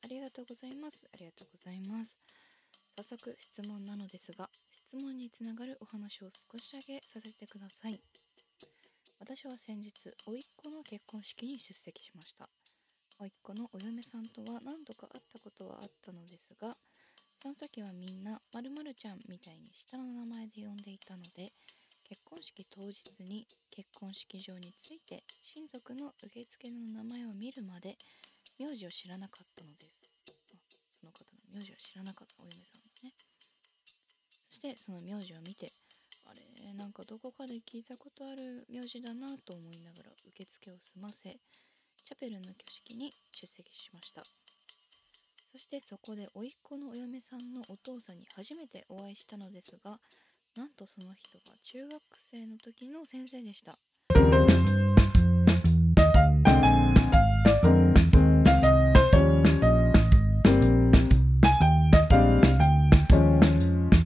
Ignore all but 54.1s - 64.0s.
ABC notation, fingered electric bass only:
X:1
M:4/4
L:1/8
Q:"Swing" 1/4=121
K:Ab
V:1 name="Fingered electric bass" clef=bass
E,, F,, G,,2 F,,2 _F,, E,, | =D,, C,, B,,,2 A,,,2 F,, _F,, | E,, D,, C,,2 E,,2 B,,, =A,,, | A,,, G,,, B,,,2 C,,2 E,,2 |
B,,, C,, =D,,2 E,,2 F,, _F,, |]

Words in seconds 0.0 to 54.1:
ありがとうございます。ありがとうございます。早速質問なのですが質問につながるお話を少しだけさせてください。私は先日甥っ子の結婚式に出席しました。甥っ子のお嫁さんとは何度か会ったことはあったのですがその時はみんな〇〇ちゃんみたいに下の名前で呼んでいたので結婚式当日に結婚式場について親族の受付の名前を見るまで名字を知らなかったのです。そその方の名字は知らなかったお嫁さんのね。そしてその名字を見てあれなんかどこかで聞いたことある名字だなと思いながら受付を済ませチャペルの挙式に出席しました。そしてそこで甥っ子のお嫁さんのお父さんに初めてお会いしたのですがなんとその人は中学生の時の先生でした。